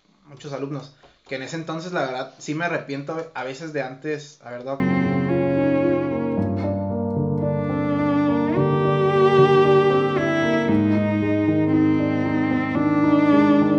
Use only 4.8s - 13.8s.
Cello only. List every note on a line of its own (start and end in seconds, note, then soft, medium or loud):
4.80 5.30 C4 medium
5.29 6.37 C#4 medium
7.42 8.58 D4 medium
8.57 10.19 G4 medium
10.17 10.70 E4 medium
10.69 11.72 D#4 medium
11.72 12.77 C4 medium
12.75 13.79 D4 medium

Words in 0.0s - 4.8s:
muchos alumnos. Que en ese entonces, la verdad, sí me arrepiento a veces de antes haber dado